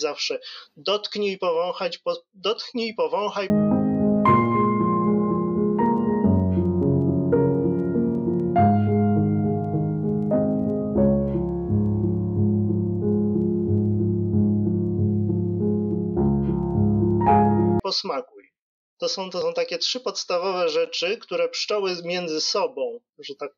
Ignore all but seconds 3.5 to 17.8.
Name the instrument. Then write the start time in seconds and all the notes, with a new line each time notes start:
upright piano
Already playing: G#2 D#3 G#3 D#5
3.71 C4
4.00 G#3
4.25 A#2 C6
4.54 G#3
4.80 F3
5.05 G#3
5.30 F3
5.56 G#3
5.79 A#3 A#5
6.06 G#3
6.24 F#2
6.57 F3
6.81 C#3
7.08 F3
7.32 C#3 A#4
7.64 F3
7.95 A#3
8.27 F3
8.56 G#2 F5
8.87 G#3
9.16 D#3
9.44 G#3
9.73 D#3
10.03 G#3
10.31 C4 D#5
10.66 G#3
10.95 C#2 C#5
11.34 F3
11.69 G#2
12.03 F3
12.36 G#2
12.69 F3
13.02 G#3
13.34 F3
13.67 G#2
14.00 F3
14.33 G#2
14.65 F3
14.98 G#2
15.28 F3
15.60 G#3
15.91 F3
16.17 C#2
16.48 F3
16.74 G#2
17.01 F3
17.21 A#5
17.26 G#2 G#4 F5 G#5
17.58 F3